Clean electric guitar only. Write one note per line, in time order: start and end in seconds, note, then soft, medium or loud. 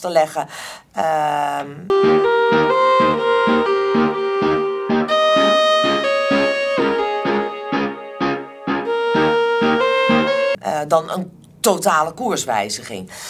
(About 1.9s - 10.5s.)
2.03 2.15 A#3 medium
2.03 2.15 D#4 medium
2.03 2.15 G4 medium
2.52 2.62 A#3 medium
2.52 2.63 D#4 medium
2.52 2.63 G4 loud
3.00 3.10 A#3 medium
3.00 3.10 D#4 medium
3.00 3.11 G4 medium
3.47 3.57 A#3 medium
3.47 3.58 D#4 medium
3.47 3.58 G4 medium
3.94 4.05 A#3 medium
3.94 4.05 D#4 medium
3.94 4.05 G4 medium
4.41 4.52 A#3 medium
4.41 4.53 D#4 medium
4.41 4.53 G4 medium
4.89 5.00 A#3 medium
4.89 5.00 D#4 medium
4.89 5.00 G4 loud
5.36 5.47 C#4 medium
5.36 5.47 F4 medium
5.36 5.47 G#4 loud
5.84 5.94 C#4 medium
5.84 5.95 F4 loud
5.84 5.95 G#4 loud
6.31 6.42 C#4 loud
6.31 6.42 F4 loud
6.31 6.42 G#4 loud
6.78 6.89 C#4 medium
6.78 6.89 F4 medium
6.78 6.89 G#4 medium
7.25 7.36 C#4 medium
7.25 7.36 F4 medium
7.25 7.37 G#4 medium
7.72 7.83 C#4 medium
7.72 7.84 F4 medium
7.72 7.84 G#4 loud
8.21 8.31 C#4 loud
8.21 8.31 F4 medium
8.21 8.32 G#4 loud
8.67 8.78 C#4 medium
8.67 8.78 F4 medium
8.67 8.79 G#4 medium
9.14 9.25 A#3 medium
9.14 9.26 D#4 loud
9.14 9.26 G4 loud
9.61 9.73 A#3 medium
9.61 9.73 D#4 medium
9.61 9.73 G4 loud
10.09 10.20 A#3 medium
10.09 10.21 D#4 medium
10.09 10.21 G4 loud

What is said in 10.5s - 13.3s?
dan een totale koerswijziging.